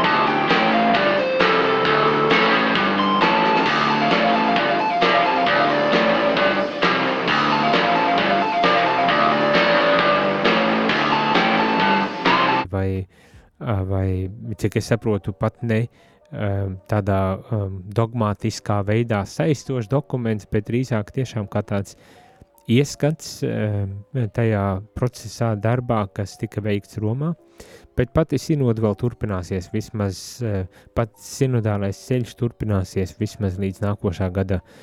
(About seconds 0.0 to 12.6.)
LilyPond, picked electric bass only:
\new Staff \with { instrumentName = "Picked electric bass" } { \clef bass \time 4/4 \key d \minor \tempo 4 = 133 d,,4 a,,4 g,,8 r8 c,4 | d,,4 a,,4 g,,4 a,,4 | d,,4 a,,4 g,,8 r8 c,4 | d,,4 a,,4 g,,8 r8 c,4 |
d,,4 a,,4 g,,8 r8 c,4 | d,,4 a,,4 g,,4 a,,4 | d,,4 a,,4 g,,8 r8 c,4 | }